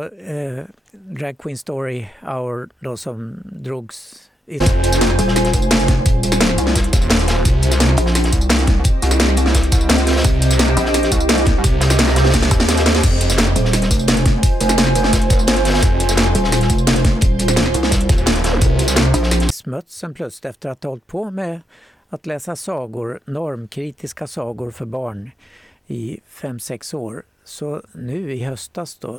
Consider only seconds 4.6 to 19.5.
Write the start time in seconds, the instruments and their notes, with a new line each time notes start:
Already playing: ambient pad F4 C5 G#5
4.62 snare, closed hi-hat
4.66 detuned saw bass F1, kick, closed hi-hat, tambourine
4.83 closed hi-hat, tambourine
4.92 snare, closed hi-hat, tambourine
5.01 snare, closed hi-hat, tambourine
5.10 snare
5.19 wobble bass D#1, closed hi-hat, tambourine
5.28 snare
5.36 snare, closed hi-hat, tambourine
5.45 snare, closed hi-hat
5.53 wobble bass F1, kick, closed hi-hat, tambourine
5.62 tambourine
5.71 snare, closed hi-hat, tambourine
5.80 snare, closed hi-hat
5.88 kick, snare, closed hi-hat
6.06 wobble bass D#1, kick, closed hi-hat, tambourine
6.23 closed hi-hat, tambourine
6.32 snare, closed hi-hat, tambourine
6.40 snare, closed hi-hat, tambourine
6.49 snare
6.58 wobble bass C2, closed hi-hat, tambourine
6.66 snare
6.75 kick, snare, closed hi-hat, tambourine
6.84 closed hi-hat
6.93 detuned saw bass D#1, kick, snare, closed hi-hat, tambourine
7.02 tambourine
7.10 snare, closed hi-hat, tambourine
7.19 snare, closed hi-hat
7.28 snare, closed hi-hat
7.36 snare
7.45 detuned saw bass C2, ambient pad C4, kick, closed hi-hat, tambourine
7.59 ambient pad G4, closed hi-hat
7.63 closed hi-hat, tambourine
7.70 ambient pad D#5, snare, closed hi-hat, tambourine
7.80 snare, closed hi-hat, tambourine
7.89 ambient pad C5, snare
7.97 wobble bass A#1, closed hi-hat, tambourine
8.06 snare
8.15 snare, closed hi-hat, tambourine
8.24 snare, closed hi-hat
8.32 wobble bass C2, kick, closed hi-hat, tambourine
8.41 tambourine
8.49 snare, closed hi-hat, tambourine
8.58 snare, closed hi-hat
8.67 kick, snare, closed hi-hat
8.84 kick, closed hi-hat, tambourine
9.02 wobble bass C2, closed hi-hat, tambourine
9.11 snare, closed hi-hat, tambourine
9.20 snare, closed hi-hat, tambourine
9.28 snare
9.37 closed hi-hat, tambourine
9.46 snare
9.54 kick, snare, closed hi-hat, tambourine
9.63 closed hi-hat
9.72 kick, snare, closed hi-hat, tambourine
9.81 tambourine
9.89 wobble bass C#2, snare, closed hi-hat, tambourine
9.98 snare, closed hi-hat
10.07 snare, closed hi-hat
10.11 snare, closed hi-hat
10.16 snare, closed hi-hat
10.20 snare, closed hi-hat
10.24 detuned saw bass C2, kick, closed hi-hat, tambourine
10.42 closed hi-hat, tambourine
10.51 snare, closed hi-hat, tambourine
10.59 snare, closed hi-hat, tambourine
10.68 snare
10.77 wobble bass A#1, closed hi-hat, tambourine
10.85 snare
10.94 snare, closed hi-hat, tambourine
11.03 snare, closed hi-hat
11.12 wobble bass C2, kick, closed hi-hat, tambourine
11.20 tambourine
11.29 snare, closed hi-hat, tambourine
11.38 snare, closed hi-hat
11.45 kick, snare, closed hi-hat
11.64 detuned saw bass C2, kick, closed hi-hat, tambourine
11.81 snare, closed hi-hat, tambourine
11.90 snare, closed hi-hat, tambourine
11.99 snare, closed hi-hat, tambourine
12.07 snare, closed hi-hat
12.16 snare, closed hi-hat, tambourine
12.24 snare, closed hi-hat
12.30 snare, closed hi-hat
12.34 kick, snare, closed hi-hat, open hi-hat, tambourine
12.42 snare, closed hi-hat
12.51 wobble bass D#2, kick, snare, closed hi-hat, tambourine
12.60 snare, tambourine
12.68 snare, closed hi-hat, tambourine
12.77 snare, closed hi-hat, tambourine
12.86 snare, closed hi-hat
12.94 snare, closed hi-hat
13.03 detuned saw bass F1, ambient pad F4, kick, closed hi-hat, crash, tambourine
13.21 closed hi-hat, tambourine
13.28 ambient pad G#5, snare, closed hi-hat, tambourine
13.38 snare, closed hi-hat, tambourine
13.47 snare
13.56 wobble bass D#1, closed hi-hat, tambourine
13.65 snare
13.73 snare, closed hi-hat, tambourine
13.82 snare, closed hi-hat
13.91 wobble bass F1, kick, closed hi-hat, tambourine
13.99 tambourine
14.08 snare, closed hi-hat, tambourine
14.16 snare, closed hi-hat
14.26 kick, snare, closed hi-hat
14.43 kick, closed hi-hat, tambourine
14.60 wobble bass F1, closed hi-hat, tambourine
14.69 snare, closed hi-hat, tambourine
14.78 snare, closed hi-hat, tambourine
14.87 snare
14.95 closed hi-hat, tambourine
15.03 snare
15.13 kick, snare, closed hi-hat, tambourine
15.22 closed hi-hat
15.30 kick, snare, closed hi-hat, tambourine
15.39 tambourine
15.47 wobble bass G1, snare, closed hi-hat, tambourine
15.56 snare, closed hi-hat
15.65 snare, closed hi-hat
15.69 snare, closed hi-hat
15.74 snare, closed hi-hat
15.79 snare, closed hi-hat
15.83 detuned saw bass F1, kick, closed hi-hat, tambourine
16.00 closed hi-hat, tambourine
16.09 snare, closed hi-hat, tambourine
16.17 snare, closed hi-hat, tambourine
16.26 snare
16.35 wobble bass D#1, closed hi-hat, tambourine
16.44 snare
16.52 snare, closed hi-hat, tambourine
16.61 snare, closed hi-hat
16.70 wobble bass F1, kick, closed hi-hat, tambourine
16.78 tambourine
16.87 snare, closed hi-hat, tambourine
16.96 snare, closed hi-hat
17.04 kick, snare, closed hi-hat
17.21 wobble bass D#1, kick, closed hi-hat, tambourine
17.39 closed hi-hat, tambourine
17.48 snare, closed hi-hat, tambourine
17.56 snare, closed hi-hat, tambourine
17.66 snare
17.74 wobble bass C2, closed hi-hat, tambourine
17.83 snare
17.91 kick, snare, closed hi-hat, tambourine
18.01 closed hi-hat
18.09 detuned saw bass D#1, kick, snare, closed hi-hat, tambourine
18.18 tambourine
18.26 snare, closed hi-hat, tambourine
18.35 snare, closed hi-hat
18.44 snare, closed hi-hat
18.52 snare, zap
18.61 detuned saw bass C2, ambient pad C4, kick, closed hi-hat, tambourine
18.78 ambient pad G4, closed hi-hat, tambourine
18.88 snare, closed hi-hat, tambourine
18.96 snare, closed hi-hat, tambourine
19.05 snare
19.14 wobble bass A#1, closed hi-hat, tambourine
19.23 snare
19.30 ambient pad D#5, snare, closed hi-hat, tambourine
19.40 snare, closed hi-hat